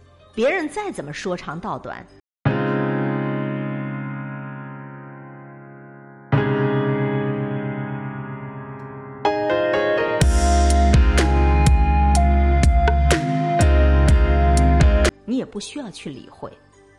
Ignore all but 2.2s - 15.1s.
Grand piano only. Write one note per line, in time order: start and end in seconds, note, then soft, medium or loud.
2.45 6.29 C#3 medium
2.45 6.30 G#3 medium
2.45 6.31 C4 medium
2.45 6.31 D#4 medium
2.51 6.32 F4 medium
6.32 10.18 C3 medium
6.32 10.16 C#3 medium
6.32 10.17 G#3 medium
6.36 8.73 D#4 medium
6.36 8.74 G#4 medium
9.25 9.48 D#4 medium
9.25 9.48 G#4 medium
9.25 9.70 G#5 medium
9.50 9.73 F4 medium
9.50 9.72 C5 medium
9.73 9.97 G#4 medium
9.73 9.96 C#5 medium
9.98 10.44 A#4 medium
9.98 10.43 D#5 medium
10.20 10.89 G#3 medium
10.20 10.89 C4 medium
10.20 10.90 D#4 medium
10.20 10.90 F4 medium
10.93 12.74 G#3 medium
10.93 12.75 C4 medium
10.93 12.75 D#4 medium
10.93 12.76 F4 medium
13.59 14.05 G#3 medium
13.59 14.05 C4 medium
13.59 14.06 D#4 medium
13.59 14.06 F4 medium
14.08 14.76 G#3 medium
14.08 14.76 C4 medium
14.08 14.77 D#4 medium
14.08 14.77 F4 medium
14.80 15.09 G#3 medium
14.80 15.09 C4 medium
14.80 15.09 D#4 medium
14.80 15.09 F4 medium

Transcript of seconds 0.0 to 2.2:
别人再怎么说长道短，